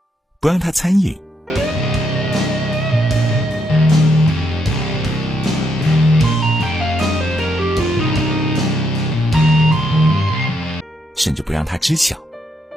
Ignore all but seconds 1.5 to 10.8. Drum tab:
CC |xxxxxxxx|xxxxxxxx|xxxxxx--|
SD |--o---o-|--oo--o-|--oo----|
BD |oo--o---|oo--o---|oo--o---|